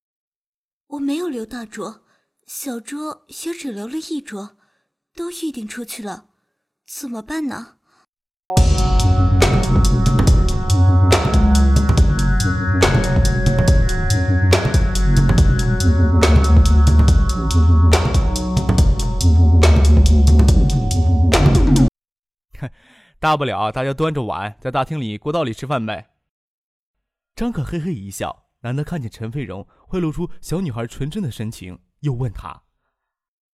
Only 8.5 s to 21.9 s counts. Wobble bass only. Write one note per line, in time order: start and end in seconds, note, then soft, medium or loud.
8.57 8.98 F#1 loud
8.99 9.41 F#2 loud
9.42 10.68 E1 loud
10.70 11.11 F#2 loud
11.12 11.96 C#2 loud
11.98 12.39 F#1 loud
12.40 12.81 F#2 loud
12.83 14.09 E1 loud
14.10 14.51 F#2 loud
14.95 15.36 F#1 loud
15.38 15.79 E1 loud
15.80 16.22 E2 loud
16.23 17.24 D2 loud
17.24 17.49 B1 loud
17.51 17.92 E2 loud
17.93 18.77 B1 loud
18.78 19.19 E1 loud
19.21 19.62 E2 loud
19.63 20.90 D2 loud
20.91 21.32 E2 medium
21.33 21.88 F#1 loud